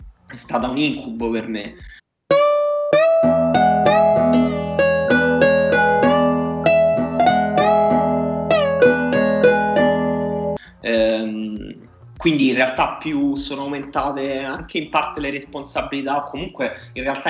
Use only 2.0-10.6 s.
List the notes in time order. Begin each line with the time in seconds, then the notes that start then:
2.31 D5
2.93 E5
3.23 E2 D4
3.54 G#3 F#5
3.85 G#4 E5
4.16 E2 B3
4.33 D4
4.54 D5
4.79 C#5
5.10 E2 D4 B4
5.41 G#3 C#5
5.72 G#4 B4
6.03 E2 D4 D5
6.66 E5
6.97 E2 D4
7.19 F5
7.26 G#3 F#5
7.57 G#4 E5
7.90 E2 D4
8.51 C#5
8.82 E2 D4 B4
9.12 G#3 C#5
9.43 G#4 B4
9.76 E2 D4 D5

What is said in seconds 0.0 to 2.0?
è stata un incubo per me.